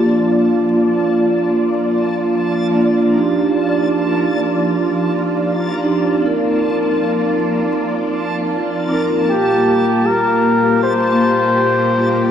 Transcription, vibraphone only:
\new Staff \with { instrumentName = "Vibraphone" } { \time 4/4 \key g \minor \tempo 4 = 78 <bes d' f'>2.~ <bes d' f'>8 <bes d' f'>8 | <d' ees' g'>2.~ <d' ees' g'>8 <d' ees' g'>8 | <c' ees' bes'>2.~ <c' ees' bes'>8 <c' ees' bes'>8 | <bes f' g'>2.~ <bes f' g'>8 <bes f' g'>8 | }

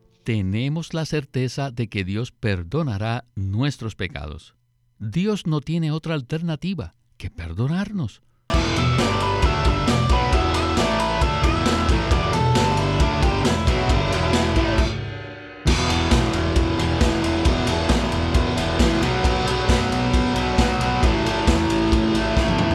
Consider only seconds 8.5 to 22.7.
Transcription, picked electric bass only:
\new Staff \with { instrumentName = "Picked electric bass" } { \clef bass \time 4/4 \key e \minor \tempo 4 = 135 e,,8 e,,8 g,,4 d,8 g,,8 e,,8 b,,8 | e,,4 a,,4 d,8 e,,4 a,,8 | e,,8 e,,8 g,,4 d,8 g,,8 e,,8 b,,8 | g,,8 e,,4 a,,8 r2 |
e,,8 e,,8 b,,8 e,,8 e,8 e,,8 e,,8 e,,8 | e,,8 e,,8 b,,8 e,,8 e,8 e,,8 a,,8 b,,8 | b,,8 b,,8 fis,8 b,,8 b,8 b,,8 b,,8 b,,8 | a,,8 a,,8 e,8 a,,8 a,8 a,,8 a,,8 d,8 | }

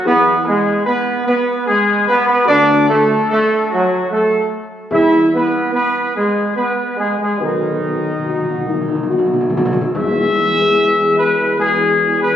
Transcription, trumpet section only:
\new Staff \with { instrumentName = "Trumpet section" } { \time 3/4 \key e \major \tempo 4 = 73 b'8 gis'8 b'8 b'8 gis'8 b'16 b'16 | d''8 a'8 a'8 fis'8 a'8 r8 | e''8 b'8 b'8 gis'8 b'8 gis'16 gis'16 | dis'2~ dis'8 r8 |
e''4. b'8 gis'8. b'16 | }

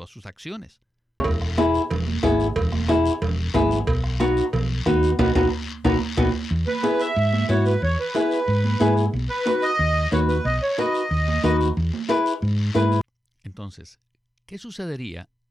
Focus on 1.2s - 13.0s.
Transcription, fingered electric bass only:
\new Staff \with { instrumentName = "Fingered electric bass" } { \clef bass \time 4/4 \key e \major \tempo 4 = 182 e,,2 e,,4 gis,,4 | e,,2 e,,4 gis,,4 | b,,2 b,,4 dis,4 | b,,8 b,,8 r4 b,,8 r8 b,,8 r8 |
e,8 r4. gis,4 gis,4 | e,8 r4. gis,4 gis,4 | b,,8 r4. dis,4 dis,4 | b,,8 r4. dis,4 dis,4 |
e,8 r4. gis,4 gis,4 | }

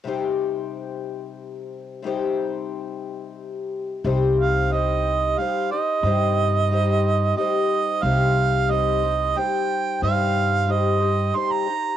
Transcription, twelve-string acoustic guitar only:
\new Staff \with { instrumentName = "Twelve-string acoustic guitar" } { \time 3/4 \key c \minor \tempo 4 = 90 <c g ees' g' c''>2. | <c g ees' g' c''>2. | <c g ees' g' c''>4 <g ees' g' c''>4 <g ees' g' c''>8 <ees' g' c''>8 | <c g ees' g' c''>4 <g ees' g' c''>4 <g ees' g' c''>4 |
<c g ees' g' c''>4 <g ees' g' c''>8 <ees' g' c''>8 <g ees' g' c''>4 | <c g ees' g' c''>4 <g ees' g' c''>8 <ees' g' c''>8 <g ees' g' c''>8 <ees' g' c''>8 | }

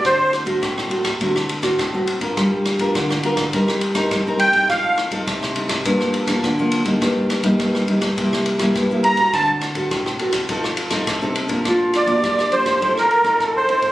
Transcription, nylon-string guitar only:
\new Staff \with { instrumentName = "Nylon-string guitar" } { \time 4/4 \key g \minor \tempo 4 = 103 << { <a c' fis'>8. <a c' fis'>8. <a c' fis'>16 r16 <a c' fis'>8 r16 <a c' fis'>8 <a c' fis'>8 <d' f' bes'>16~ | <d' f' bes'>8. <d' f' bes'>8. <d' f' bes'>16 r16 <c' ees' bes'>8 r16 <c' ees' bes'>8 <c' ees' bes'>8 <c' ees' a'>16~ | <c' ees' a'>8. <c' ees' a'>8. <c' ees' a'>8 <f bes d'>8. <f bes d'>8 <f bes d'>8 <g bes ees'>16~ | <g bes ees'>8. <g bes ees'>8. <g bes ees'>16 r16 <g bes e'>8. <g bes e'>8 <g bes e'>8 <c' fis' a'>16~ |
<c' fis' a'>8. <c' fis' a'>8. <c' fis' a'>8 <c' ees' a'>8 r16 <c' ees' a'>8 <c' ees' a'>8 <f bes d'>16~ | \key bes \major <f bes d'>8. <f bes d'>8. <f bes d'>8 <f c' ees'>8. <f c' ees'>8. <f c' ees'>8 | } \\ { d4 a,4 d4 a,4 | g4 d4 g4 g4 | f4 c4 g,4 d4 | g,4 g,4 c4 g,4 |
d4 a,4 f4 c4 | bes,4 f4 a,4 a,4 | } >> }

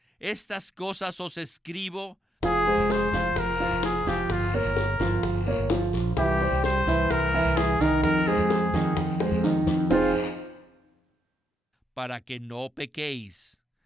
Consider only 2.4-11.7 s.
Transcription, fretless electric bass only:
\new Staff \with { instrumentName = "Fretless electric bass" } { \clef bass \time 4/4 \key f \minor \tempo 4 = 128 f,,8. f,,8. f,,8 f,,8. f,,8. f,,8 | g,,8. g,,8. g,,8 g,,8. g,,8. bes,,8 | c,8. c,8. c,8 c,8. c,8. c,8 | f,8. f,8. f,8 f,8. f,8. f,8 |
f,,8 r2. r8 | }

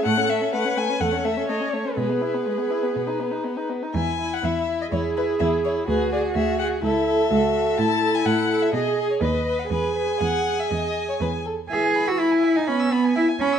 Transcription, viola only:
\new Staff \with { instrumentName = "Viola" } { \time 4/4 \key e \major \tempo 4 = 124 a'4 b'4 a'4 cis''4 | gis'2.~ gis'8 r8 | r2 gis'2 | fis'2 e'4 fis'4 |
e'2 gis'4 b'4 | gis'2.~ gis'8 r8 | e4 r4 b4 r4 | }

